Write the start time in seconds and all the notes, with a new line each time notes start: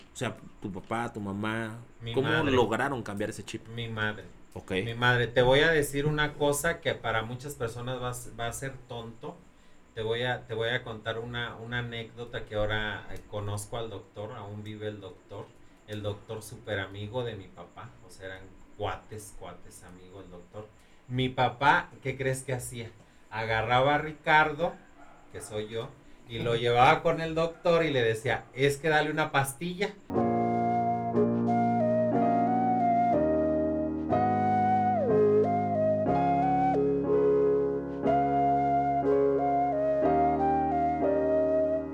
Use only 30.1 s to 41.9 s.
30.14 A#1 A#2 A#3 F4 G#4 C#5 F#5
30.21 F5
31.13 A#1 A#2 A#3 F4 G#4 D5
31.47 F5
31.80 D#5
32.12 A#1 A#2 C#4 F#4 A#4 D5 F5
32.22 D#5
32.47 F#5
32.80 F5
33.11 D#2 D#3 C#4 G4 A#4 D#5
34.09 G#1 G#2 B3 F#4 G#4 D#5 F#5
35.08 G#1 G#2 C4 F#4 G#4 D#5
35.44 F5
35.75 D#5
36.06 C#2 C#3 F3 C#4 G#4 D#5 F5
36.15 G#5
36.43 F#5
36.75 G#4
37.04 C#4 F4 G#4 A#4
37.13 B4
38.03 C#2 C#3 C#4 G#4 B4 F5
39.03 C#4 G#4 B4 C5
39.12 C#5
39.39 F5
39.73 D#5
40.02 D#2 D#3 C#4 G4 A#4 D#5 F5
40.39 G5
40.72 F5
41.00 C#4 G4 A#4 D5 D#5
41.18 D#5